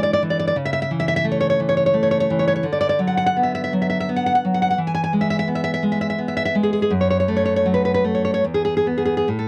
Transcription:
0.00 0.51 D3 soft
0.00 0.21 E3 soft
0.00 0.55 G#3 soft
0.00 0.11 D5 medium
0.13 0.21 D5 medium
0.23 0.56 E3 soft
0.30 0.38 D5 medium
0.39 0.46 D5 medium
0.47 0.55 D5 medium
0.56 2.61 C#3 medium
0.65 0.72 E5 medium
0.73 0.81 E5 medium
0.82 0.90 E5 medium
0.91 1.59 E3 soft
1.00 1.07 E5 medium
1.08 1.15 E5 medium
1.16 1.25 E5 medium
1.24 1.92 A3 soft
1.32 1.39 C#5 medium
1.41 1.49 C#5 medium
1.50 1.59 C#5 medium
1.60 2.29 E3 soft
1.69 1.76 C#5 medium
1.77 1.85 C#5 medium
1.86 1.95 C#5 medium
1.94 2.63 A3 soft
2.03 2.10 C#5 medium
2.11 2.19 C#5 medium
2.20 2.29 C#5 medium
2.30 2.65 E3 soft
2.39 2.46 C#5 medium
2.48 2.54 C#5 medium
2.56 2.64 C#5 medium
2.63 4.72 D3 medium
2.73 2.79 D5 medium
2.81 2.88 D5 medium
2.89 2.99 D5 medium
2.99 3.72 F#3 soft
3.07 3.16 F#5 medium
3.17 3.25 F#5 medium
3.26 3.35 F#5 medium
3.37 4.08 B3 soft
3.43 3.53 E5 medium
3.55 3.63 E5 medium
3.64 3.72 E5 medium
3.73 4.43 F#3 soft
3.82 3.88 E5 medium
3.90 3.99 E5 medium
4.00 4.08 E5 medium
4.09 4.78 B3 soft
4.16 4.25 F#5 medium
4.26 4.34 F#5 medium
4.35 4.43 F#5 medium
4.45 4.78 F#3 soft
4.54 4.61 F#5 medium
4.62 4.69 F#5 medium
4.70 4.78 F#5 medium
4.78 6.88 E3 medium
4.87 4.93 G#5 medium
4.95 5.02 G#5 medium
5.04 5.12 G#5 medium
5.13 5.82 G#3 soft
5.21 5.29 E5 medium
5.30 5.38 E5 medium
5.39 5.48 E5 medium
5.48 6.17 B3 soft
5.55 5.63 E5 medium
5.64 5.72 E5 medium
5.74 5.83 E5 medium
5.83 6.54 G#3 soft
5.92 6.00 E5 medium
6.01 6.09 E5 medium
6.10 6.19 E5 medium
6.18 6.91 B3 soft
6.28 6.35 E5 medium
6.37 6.44 E5 medium
6.45 6.55 E5 medium
6.55 6.91 G#3 soft
6.63 6.72 G#4 medium
6.73 6.81 G#4 medium
6.82 6.91 G#4 medium
6.90 8.38 F#2 medium
7.01 7.09 C#5 medium
7.10 7.19 C#5 medium
7.20 7.29 C#5 medium
7.28 8.03 A3 soft
7.36 7.44 C#5 medium
7.45 7.55 C#5 medium
7.56 7.65 C#5 medium
7.66 8.43 F#3 soft
7.74 7.83 B4 medium
7.85 7.93 B4 medium
7.94 8.03 B4 medium
8.04 8.43 A3 soft
8.15 8.23 C#5 medium
8.25 8.33 C#5 medium
8.34 8.43 C#5 medium
8.44 9.26 E2 soft
8.54 8.64 G#4 medium
8.65 8.74 G#4 medium
8.77 8.86 G#4 medium
8.87 9.25 B3 soft
8.98 9.04 G#4 medium
9.05 9.16 G#4 medium
9.17 9.28 G#4 medium
9.28 9.48 A2 soft
9.39 9.48 A4 soft

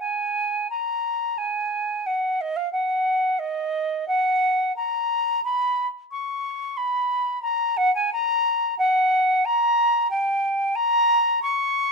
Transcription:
0.00 0.68 G#5 medium
0.70 1.39 A#5 medium
1.38 2.08 G#5 medium
2.06 2.42 F#5 medium
2.41 2.58 D#5 medium
2.56 2.71 F5 medium
2.72 3.40 F#5 medium
3.39 4.07 D#5 medium
4.08 4.74 F#5 medium
4.76 5.43 A#5 medium
5.44 5.87 B5 medium
6.11 6.78 C#6 medium
6.77 7.41 B5 medium
7.42 7.78 A#5 medium
7.77 7.93 F#5 medium
7.95 8.10 G#5 medium
8.12 8.77 A#5 medium
8.78 9.46 F#5 medium
9.45 10.10 A#5 medium
10.10 10.77 G5 medium
10.75 11.42 A#5 loud
11.42 11.91 C#6 medium

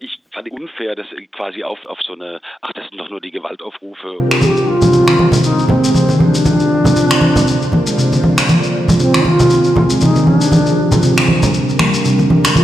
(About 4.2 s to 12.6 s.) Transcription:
4.20 4.30 C3 medium
4.20 4.40 G3 medium
4.20 4.40 D4 medium
4.20 6.42 G4 medium
4.20 4.40 A#4 medium
4.31 finger snap medium
4.41 4.55 F3 medium
4.41 6.44 F3 medium
4.41 6.44 C4 medium
4.41 6.44 G#4 medium
4.41 4.47 G#4 medium
4.41 muted conga soft
4.41 high conga medium
4.41 shekere medium
4.46 4.69 G4 loud
4.57 shekere soft
4.68 5.43 F4 loud
4.82 4.92 F3 medium
4.82 high conga medium
4.82 low conga loud
4.82 shekere medium
4.93 5.01 C3 medium
4.93 muted conga soft
4.93 shekere medium
5.07 5.13 D#3 medium
5.07 finger snap medium
5.07 shekere soft
5.19 high conga medium
5.32 5.39 C3 medium
5.32 muted conga soft
5.32 low conga loud
5.32 shekere medium
5.43 5.67 D#4 medium
5.43 shekere medium
5.59 shekere soft
5.69 5.77 A#3 medium
5.69 5.93 C4 medium
5.69 muted conga soft
5.69 high conga medium
5.69 low conga medium
5.84 5.94 G#3 medium
5.84 shekere medium
5.94 6.02 C3 medium
5.94 6.21 C4 medium
5.94 high conga medium
5.94 shekere medium
6.09 6.15 D#3 medium
6.09 muted conga soft
6.09 shekere soft
6.20 6.25 D#4 medium
6.20 high conga medium
6.24 8.23 D4 medium
6.34 shekere medium
6.45 6.59 F3 medium
6.45 8.47 A#3 medium
6.45 8.47 F4 medium
6.45 8.47 C5 medium
6.45 8.47 D5 medium
6.45 muted conga soft
6.45 high conga medium
6.45 shekere medium
6.60 shekere soft
6.84 6.95 F3 medium
6.84 high conga medium
6.84 low conga medium
6.84 shekere medium
6.96 7.04 C3 medium
6.96 muted conga soft
6.96 shekere medium
7.11 7.17 D3 medium
7.11 finger snap medium
7.11 shekere soft
7.21 high conga medium
7.36 7.42 C3 medium
7.36 muted conga soft
7.36 low conga loud
7.36 shekere medium
7.47 shekere medium
7.62 shekere soft
7.72 7.80 A#3 medium
7.72 muted conga soft
7.72 high conga medium
7.87 7.97 G#3 medium
7.87 shekere medium
7.98 8.06 C3 medium
7.98 shekere medium
8.12 8.18 D3 medium
8.12 muted conga soft
8.12 shekere soft
8.24 high conga medium
8.38 finger snap medium
8.38 shekere medium
8.49 8.62 F3 medium
8.49 10.50 F3 medium
8.49 10.50 C4 medium
8.49 10.50 G4 medium
8.49 10.50 G#4 medium
8.49 muted conga soft
8.49 high conga medium
8.49 shekere medium
8.63 shekere soft
8.88 8.99 F3 medium
8.88 high conga medium
8.88 low conga medium
8.88 shekere medium
8.99 9.08 C3 medium
8.99 9.05 D4 medium
8.99 muted conga soft
8.99 shekere medium
9.04 9.26 C4 medium
9.14 9.20 D#3 medium
9.14 finger snap medium
9.14 shekere soft
9.24 9.75 F4 loud
9.24 high conga medium
9.39 9.45 C3 medium
9.39 muted conga soft
9.39 low conga medium
9.39 shekere medium
9.50 shekere medium
9.64 shekere soft
9.75 9.84 A#3 medium
9.75 9.82 F4 medium
9.75 muted conga soft
9.75 high conga medium
9.75 low conga loud
9.90 10.00 G#3 medium
9.90 shekere medium
10.01 10.09 C3 medium
10.01 10.28 D#4 medium
10.01 high conga medium
10.01 shekere medium
10.16 10.22 D#3 medium
10.16 muted conga soft
10.16 shekere soft
10.26 10.39 C#4 medium
10.26 high conga medium
10.39 11.03 D4 medium
10.39 shekere medium
10.52 10.65 F3 medium
10.52 12.54 G3 medium
10.52 12.53 D4 medium
10.52 12.63 G4 medium
10.52 12.54 A#4 medium
10.52 muted conga soft
10.52 high conga medium
10.52 shekere medium
10.66 shekere soft
10.91 11.02 F3 medium
10.91 high conga medium
10.91 low conga loud
10.91 shekere medium
11.02 11.11 C3 medium
11.02 muted conga soft
11.02 shekere medium
11.17 11.23 D3 medium
11.17 finger snap medium
11.17 shekere soft
11.28 high conga medium
11.42 11.49 C3 medium
11.42 muted conga soft
11.42 low conga loud
11.42 shekere medium
11.54 shekere medium
11.69 shekere soft
11.79 11.87 A#3 medium
11.79 finger snap medium
11.79 muted conga soft
11.79 high conga medium
11.94 12.04 G3 medium
11.94 shekere medium
12.05 12.13 C3 medium
12.05 shekere medium
12.19 12.25 D3 medium
12.19 muted conga soft
12.19 shekere soft
12.30 high conga medium
12.45 finger snap medium
12.45 shekere medium
12.56 12.63 F3 medium
12.56 12.63 C4 medium
12.56 12.63 F4 medium
12.56 12.63 G#4 medium
12.56 muted conga soft
12.56 high conga medium
12.56 shekere medium

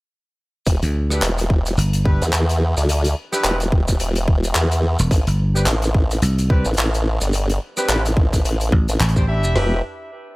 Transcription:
0.66 0.80 E1 loud
0.66 kick loud
0.66 closed hi-hat medium
0.66 maracas medium
0.82 1.20 D2 loud
0.82 closed hi-hat medium
0.82 maracas soft
1.10 1.24 D4 medium
1.10 1.24 E4 medium
1.10 1.24 G4 medium
1.10 1.24 B4 medium
1.10 cross-stick medium
1.10 maracas medium
1.22 1.76 E1 loud
1.22 clap loud
1.22 closed hi-hat loud
1.22 maracas medium
1.38 cross-stick soft
1.38 closed hi-hat medium
1.38 maracas soft
1.50 kick loud
1.66 closed hi-hat medium
1.66 maracas medium
1.78 2.19 G1 loud
1.78 closed hi-hat loud
1.78 maracas medium
1.93 closed hi-hat medium
1.93 maracas soft
2.05 2.23 D4 medium
2.05 2.23 E4 medium
2.05 2.23 G4 medium
2.05 2.23 B4 loud
2.05 kick loud
2.22 2.32 E2 loud
2.22 closed hi-hat medium
2.22 maracas medium
2.33 2.75 E2 medium
2.33 clap loud
2.33 closed hi-hat medium
2.33 maracas medium
2.49 closed hi-hat medium
2.49 maracas soft
2.77 3.15 D2 loud
2.77 cross-stick soft
2.77 closed hi-hat medium
2.77 maracas medium
2.89 closed hi-hat medium
2.89 maracas medium
3.04 closed hi-hat medium
3.04 maracas soft
3.33 3.57 D4 loud
3.33 3.57 E4 medium
3.33 3.57 G4 medium
3.33 3.57 B4 loud
3.33 cross-stick medium
3.33 maracas medium
3.44 3.98 E1 medium
3.44 clap loud
3.44 closed hi-hat medium
3.44 maracas medium
3.60 cross-stick soft
3.60 closed hi-hat medium
3.60 maracas soft
3.72 kick loud
3.88 kick medium
3.88 closed hi-hat medium
3.88 maracas medium
4.00 4.54 E1 loud
4.00 closed hi-hat loud
4.00 maracas medium
4.15 closed hi-hat medium
4.15 maracas soft
4.28 kick loud
4.44 closed hi-hat medium
4.44 maracas medium
4.55 4.97 E2 medium
4.55 clap loud
4.55 closed hi-hat medium
4.55 maracas medium
4.72 closed hi-hat medium
4.72 maracas soft
4.99 5.09 E1 loud
4.99 closed hi-hat medium
4.99 maracas medium
5.11 5.25 A1 loud
5.11 kick loud
5.11 closed hi-hat medium
5.11 maracas medium
5.27 5.65 G1 loud
5.27 closed hi-hat medium
5.27 maracas soft
5.55 5.69 C4 medium
5.55 5.68 D4 medium
5.55 5.68 G4 medium
5.55 5.68 B4 medium
5.55 cross-stick soft
5.55 maracas medium
5.66 6.20 A1 loud
5.66 clap loud
5.66 closed hi-hat loud
5.66 maracas medium
5.82 cross-stick soft
5.82 closed hi-hat medium
5.82 maracas soft
5.94 kick loud
6.11 closed hi-hat medium
6.11 maracas medium
6.22 6.64 C2 loud
6.22 closed hi-hat medium
6.22 maracas medium
6.38 closed hi-hat medium
6.38 maracas soft
6.50 6.68 C4 medium
6.50 6.68 D4 medium
6.50 6.68 G4 medium
6.50 6.68 B4 loud
6.50 kick loud
6.65 6.76 A1 loud
6.65 closed hi-hat soft
6.65 maracas medium
6.74 closed hi-hat soft
6.74 maracas medium
6.77 7.19 A1 loud
6.77 clap loud
6.77 closed hi-hat medium
6.94 closed hi-hat medium
6.94 maracas soft
7.21 7.59 G1 loud
7.21 cross-stick soft
7.21 closed hi-hat medium
7.21 maracas medium
7.33 closed hi-hat medium
7.33 maracas medium
7.50 closed hi-hat medium
7.50 maracas soft
7.77 8.02 C4 loud
7.77 8.02 D4 medium
7.77 8.02 G4 medium
7.77 8.02 B4 loud
7.77 cross-stick soft
7.77 maracas medium
7.88 8.43 A1 loud
7.88 clap loud
7.88 closed hi-hat medium
7.88 maracas medium
8.06 cross-stick soft
8.06 closed hi-hat medium
8.06 maracas soft
8.17 kick loud
8.33 kick medium
8.33 closed hi-hat medium
8.33 maracas medium
8.44 8.70 A1 loud
8.44 closed hi-hat medium
8.44 maracas medium
8.60 closed hi-hat medium
8.60 maracas soft
8.72 8.86 A1 medium
8.72 kick loud
8.89 8.98 A1 loud
8.89 closed hi-hat medium
8.89 maracas medium
9.00 9.54 A1 loud
9.00 clap loud
9.00 closed hi-hat medium
9.00 maracas medium
9.09 closed hi-hat medium
9.16 9.25 C4 medium
9.16 9.25 D4 medium
9.16 9.25 G4 medium
9.16 9.25 C5 medium
9.16 kick medium
9.16 maracas soft
9.28 9.55 D4 medium
9.28 9.55 E4 medium
9.28 9.55 G4 medium
9.28 9.84 E5 loud
9.44 maracas medium
9.56 9.82 E1 loud
9.56 9.78 D4 medium
9.56 9.78 E4 medium
9.56 9.77 G4 medium
9.56 9.77 B4 loud
9.56 snare loud
9.56 floor tom loud
9.56 open hi-hat medium

